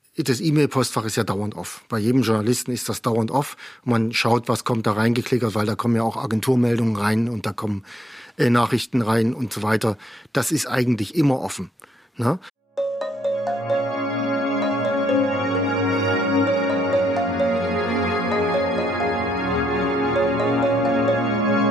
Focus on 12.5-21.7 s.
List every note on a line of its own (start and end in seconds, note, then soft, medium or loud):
12.54 14.37 A#2 medium
12.54 14.37 G#3 medium
12.54 16.20 C#4 medium
12.54 14.37 C#5 medium
12.77 12.99 C#5 medium
13.01 13.23 D#5 medium
13.24 13.46 C#5 medium
13.47 13.69 F5 medium
13.70 14.35 C#5 medium
14.39 16.22 G#2 medium
14.39 16.22 F#3 medium
14.39 16.22 A#4 medium
14.62 14.84 D#5 medium
14.85 15.07 C#5 medium
15.09 15.52 C5 medium
15.55 15.77 A#4 medium
16.23 18.06 F#2 medium
16.23 18.06 F3 medium
16.23 18.06 A#3 medium
16.23 19.89 G#4 medium
16.47 16.69 C#5 medium
16.70 16.92 D#5 medium
16.93 17.15 C#5 medium
17.17 17.38 F5 medium
17.40 18.04 C#5 medium
18.08 19.91 D#2 medium
18.08 21.71 A#2 medium
18.08 19.91 F#3 medium
18.08 19.91 C#4 medium
18.08 19.91 F4 medium
18.32 18.53 D#5 medium
18.54 18.76 C#5 medium
18.78 19.00 D#5 medium
19.00 19.44 F5 medium
19.93 21.71 G#3 medium
19.93 21.71 C#4 medium
19.93 21.71 C#5 medium
20.16 20.38 C#5 medium
20.40 20.61 D#5 medium
20.63 20.84 C#5 medium
20.85 21.07 F5 medium
21.08 21.71 C#5 medium